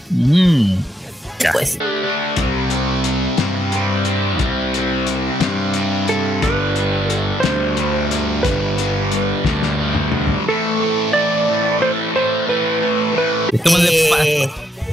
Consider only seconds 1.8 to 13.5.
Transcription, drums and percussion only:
2.36 kick loud
2.36 closed hi-hat medium
2.70 closed hi-hat medium
3.04 closed hi-hat medium
3.37 snare medium
3.37 closed hi-hat medium
3.72 closed hi-hat medium
4.05 closed hi-hat medium
4.39 kick loud
4.39 closed hi-hat medium
4.74 closed hi-hat medium
5.07 closed hi-hat medium
5.41 snare loud
5.41 closed hi-hat medium
5.74 closed hi-hat medium
6.08 closed hi-hat medium
6.42 kick loud
6.42 closed hi-hat medium
6.76 closed hi-hat medium
7.10 closed hi-hat medium
7.43 snare loud
7.43 closed hi-hat medium
7.77 closed hi-hat medium
8.11 closed hi-hat medium
8.44 kick loud
8.44 closed hi-hat medium
8.78 closed hi-hat medium
9.12 closed hi-hat medium
9.45 kick medium
9.45 snare medium
9.63 snare soft
9.95 mid tom medium
10.12 mid tom medium
10.27 floor tom medium

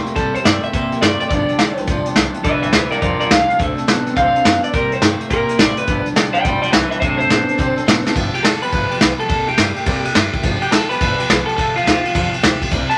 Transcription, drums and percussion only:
0.06 closed hi-hat medium
0.16 kick loud
0.16 closed hi-hat medium
0.35 closed hi-hat medium
0.45 snare loud
0.45 closed hi-hat medium
0.63 closed hi-hat medium
0.73 kick loud
0.73 closed hi-hat medium
0.92 closed hi-hat medium
1.02 snare loud
1.02 closed hi-hat medium
1.20 closed hi-hat medium
1.30 kick loud
1.30 closed hi-hat medium
1.49 closed hi-hat medium
1.59 snare medium
1.59 closed hi-hat medium
1.77 closed hi-hat medium
1.87 kick loud
1.87 closed hi-hat medium
2.06 closed hi-hat medium
2.16 snare loud
2.16 closed hi-hat medium
2.34 closed hi-hat medium
2.44 kick loud
2.44 closed hi-hat loud
2.63 closed hi-hat medium
2.73 snare loud
2.73 closed hi-hat medium
2.92 closed hi-hat medium
3.02 kick loud
3.02 closed hi-hat medium
3.21 closed hi-hat medium
3.31 snare loud
3.31 closed hi-hat medium
3.50 closed hi-hat medium
3.60 kick loud
3.60 closed hi-hat medium
3.78 closed hi-hat medium
3.88 snare loud
3.88 closed hi-hat medium
4.07 closed hi-hat medium
4.16 kick loud
4.16 closed hi-hat medium
4.35 closed hi-hat medium
4.45 snare loud
4.45 closed hi-hat medium
4.63 closed hi-hat medium
4.74 kick loud
4.74 closed hi-hat medium
4.92 closed hi-hat medium
5.02 snare loud
5.02 closed hi-hat medium
5.21 closed hi-hat medium
5.30 kick loud
5.30 closed hi-hat medium
5.49 closed hi-hat medium
5.59 snare loud
5.59 closed hi-hat medium
5.77 closed hi-hat medium
5.87 kick loud
5.87 closed hi-hat medium
6.06 closed hi-hat medium
6.16 snare loud
6.16 closed hi-hat medium
6.35 closed hi-hat medium
6.45 kick loud
6.45 closed hi-hat medium
6.63 closed hi-hat medium
6.73 snare loud
6.73 closed hi-hat medium
6.92 closed hi-hat medium
7.02 kick loud
7.02 closed hi-hat medium
7.20 closed hi-hat medium
7.30 snare medium
7.30 closed hi-hat medium
7.49 closed hi-hat medium
7.59 kick loud
7.59 closed hi-hat medium
7.78 closed hi-hat medium
7.88 snare loud
7.88 closed hi-hat medium
8.06 snare medium
8.16 kick loud
8.16 ride medium
8.34 ride medium
8.44 snare loud
8.44 ride medium
8.62 ride medium
8.73 kick loud
8.73 ride medium
8.91 ride medium
9.01 snare loud
9.01 ride medium
9.20 ride medium
9.29 kick loud
9.29 ride medium
9.48 ride medium
9.58 snare medium
9.58 ride medium
9.76 ride medium
9.86 kick loud
9.86 ride medium
10.05 ride medium
10.15 snare loud
10.15 ride medium
10.33 kick loud
10.33 ride medium
10.43 kick loud
10.43 ride medium
10.62 ride medium
10.72 snare loud
10.72 ride medium
10.91 ride medium
11.01 kick loud
11.01 ride medium
11.20 ride medium
11.30 snare loud
11.30 ride medium
11.49 ride medium
11.58 kick loud
11.58 ride medium
11.77 ride medium
11.87 snare medium
11.87 ride medium
12.05 ride medium
12.15 kick loud
12.15 ride medium
12.34 ride medium
12.43 snare loud
12.43 ride medium
12.62 kick medium
12.62 ride medium
12.72 kick loud
12.72 ride medium
12.91 ride medium

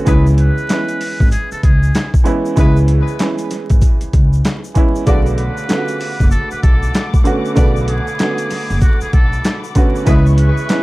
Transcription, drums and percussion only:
0.07 kick loud
0.07 closed hi-hat loud
0.07 shaker medium
0.27 shaker medium
0.38 closed hi-hat medium
0.58 shaker soft
0.69 snare loud
0.69 clap loud
0.69 closed hi-hat loud
0.69 shaker medium
0.88 closed hi-hat medium
0.88 shaker soft
1.01 open hi-hat medium
1.01 shaker soft
1.20 kick loud
1.20 shaker soft
1.31 closed hi-hat medium
1.31 shaker medium
1.52 shaker medium
1.63 kick loud
1.63 closed hi-hat medium
1.83 shaker soft
1.95 snare loud
1.95 clap loud
1.95 closed hi-hat medium
1.95 shaker medium
2.14 kick loud
2.14 shaker medium
2.26 closed hi-hat medium
2.26 shaker medium
2.45 shaker medium
2.57 kick loud
2.57 closed hi-hat loud
2.57 shaker medium
2.77 shaker medium
2.88 closed hi-hat medium
3.08 shaker soft
3.19 snare loud
3.19 clap loud
3.19 closed hi-hat loud
3.19 shaker medium
3.38 closed hi-hat medium
3.38 shaker soft
3.51 snare soft
3.51 closed hi-hat medium
3.51 shaker soft
3.70 kick loud
3.70 closed hi-hat medium
3.70 shaker soft
3.81 kick medium
3.81 closed hi-hat medium
3.81 shaker medium
4.01 closed hi-hat medium
4.01 shaker medium
4.13 kick loud
4.13 closed hi-hat medium
4.33 shaker soft
4.45 snare loud
4.45 clap medium
4.45 closed hi-hat medium
4.45 shaker medium
4.64 shaker medium
4.75 kick medium
4.75 closed hi-hat medium
4.75 shaker medium
4.96 shaker medium
5.07 kick loud
5.07 closed hi-hat loud
5.07 shaker medium
5.26 shaker medium
5.38 closed hi-hat medium
5.57 shaker medium
5.69 snare loud
5.69 clap medium
5.69 closed hi-hat loud
5.69 shaker medium
5.88 closed hi-hat medium
5.88 shaker soft
6.00 open hi-hat medium
6.00 shaker soft
6.20 kick loud
6.20 shaker soft
6.31 closed hi-hat medium
6.31 shaker medium
6.51 shaker medium
6.63 kick loud
6.63 closed hi-hat medium
6.83 shaker medium
6.94 snare loud
6.94 clap loud
6.94 closed hi-hat medium
6.94 shaker medium
7.14 kick medium
7.14 shaker medium
7.25 closed hi-hat medium
7.25 shaker medium
7.45 shaker medium
7.56 kick loud
7.56 closed hi-hat loud
7.56 shaker medium
7.76 shaker medium
7.88 closed hi-hat medium
8.07 shaker medium
8.19 snare loud
8.19 clap loud
8.19 closed hi-hat loud
8.19 shaker medium
8.38 closed hi-hat medium
8.38 shaker medium
8.50 snare soft
8.50 open hi-hat medium
8.50 shaker soft
8.70 shaker soft
8.81 kick loud
8.81 closed hi-hat medium
8.81 shaker medium
9.01 shaker medium
9.13 kick loud
9.13 closed hi-hat medium
9.33 shaker medium
9.45 snare loud
9.45 clap loud
9.45 closed hi-hat loud
9.45 shaker medium
9.64 shaker medium
9.75 kick medium
9.75 closed hi-hat medium
9.75 shaker soft
9.95 shaker medium
10.07 kick loud
10.07 closed hi-hat loud
10.07 shaker medium
10.26 shaker medium
10.38 closed hi-hat medium
10.57 shaker soft
10.69 snare loud
10.69 clap loud
10.69 closed hi-hat loud
10.69 shaker medium

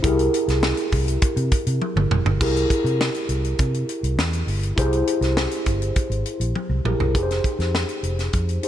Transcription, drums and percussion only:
0.04 kick loud
0.04 closed hi-hat medium
0.19 closed hi-hat medium
0.34 closed hi-hat medium
0.48 snare soft
0.48 closed hi-hat soft
0.63 snare loud
0.77 closed hi-hat medium
0.92 kick medium
0.92 open hi-hat medium
1.08 closed hi-hat medium
1.22 kick loud
1.22 closed hi-hat medium
1.37 closed hi-hat soft
1.51 kick medium
1.51 closed hi-hat medium
1.67 closed hi-hat medium
1.82 high tom medium
1.97 mid tom medium
2.11 mid tom medium
2.26 floor tom medium
2.41 kick loud
2.41 crash medium
2.56 closed hi-hat medium
2.70 kick medium
2.70 closed hi-hat medium
2.86 closed hi-hat soft
3.01 snare loud
3.14 closed hi-hat soft
3.29 closed hi-hat medium
3.44 closed hi-hat soft
3.59 kick medium
3.59 closed hi-hat medium
3.74 closed hi-hat soft
3.89 closed hi-hat medium
4.04 closed hi-hat medium
4.19 snare loud
4.33 closed hi-hat medium
4.48 open hi-hat medium
4.63 closed hi-hat medium
4.78 kick loud
4.78 closed hi-hat medium
4.93 closed hi-hat medium
5.07 closed hi-hat medium
5.22 snare soft
5.22 closed hi-hat soft
5.37 snare loud
5.51 closed hi-hat medium
5.66 kick medium
5.66 closed hi-hat medium
5.82 closed hi-hat medium
5.96 kick medium
5.96 closed hi-hat medium
6.11 closed hi-hat soft
6.25 closed hi-hat medium
6.41 closed hi-hat medium
6.56 high tom medium
6.85 mid tom medium
7.00 floor tom medium
7.15 kick medium
7.15 closed hi-hat medium
7.31 snare soft
7.31 closed hi-hat soft
7.44 kick medium
7.44 closed hi-hat medium
7.60 snare soft
7.60 closed hi-hat soft
7.75 snare medium
7.89 closed hi-hat soft
8.04 closed hi-hat medium
8.19 snare soft
8.19 closed hi-hat soft
8.33 kick medium
8.33 closed hi-hat medium
8.49 closed hi-hat soft
8.63 closed hi-hat medium

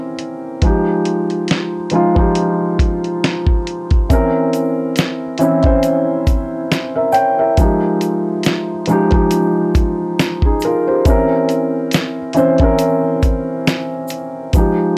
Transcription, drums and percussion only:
0.19 closed hi-hat medium
0.62 kick loud
0.62 closed hi-hat medium
1.05 closed hi-hat medium
1.30 closed hi-hat soft
1.48 snare medium
1.48 closed hi-hat medium
1.90 closed hi-hat medium
2.16 kick medium
2.35 closed hi-hat medium
2.79 kick medium
2.79 closed hi-hat medium
3.04 closed hi-hat soft
3.24 snare loud
3.24 closed hi-hat medium
3.47 kick medium
3.67 closed hi-hat medium
3.91 kick medium
3.91 closed hi-hat soft
4.10 kick loud
4.10 closed hi-hat medium
4.10 shaker medium
4.53 closed hi-hat medium
4.53 shaker soft
4.96 snare loud
4.96 closed hi-hat medium
4.96 shaker medium
5.38 closed hi-hat medium
5.38 shaker soft
5.63 kick medium
5.63 closed hi-hat soft
5.83 closed hi-hat medium
5.83 shaker medium
6.27 kick medium
6.27 closed hi-hat medium
6.27 shaker soft
6.72 snare loud
6.72 closed hi-hat medium
6.72 shaker medium
7.12 closed hi-hat medium
7.12 shaker medium
7.57 kick loud
7.57 closed hi-hat medium
7.57 shaker medium
8.01 closed hi-hat medium
8.01 shaker soft
8.43 snare loud
8.43 closed hi-hat medium
8.43 shaker medium
8.86 closed hi-hat medium
8.86 shaker soft
9.11 kick medium
9.11 closed hi-hat soft
9.31 closed hi-hat medium
9.31 shaker medium
9.75 kick medium
9.75 closed hi-hat medium
9.75 shaker soft
10.19 snare loud
10.19 closed hi-hat medium
10.19 shaker medium
10.42 kick medium
10.60 closed hi-hat medium
10.60 shaker medium
11.05 kick loud
11.05 closed hi-hat medium
11.05 shaker medium
11.49 closed hi-hat medium
11.49 shaker soft
11.91 snare loud
11.91 closed hi-hat medium
11.91 shaker medium
12.33 closed hi-hat medium
12.33 shaker medium
12.58 kick medium
12.58 closed hi-hat soft
12.79 closed hi-hat medium
12.79 shaker medium
13.23 kick medium
13.23 closed hi-hat medium
13.23 shaker soft
13.67 snare loud
13.67 closed hi-hat medium
13.67 shaker medium
14.08 closed hi-hat medium
14.08 shaker medium
14.53 kick loud
14.53 closed hi-hat medium
14.53 shaker medium

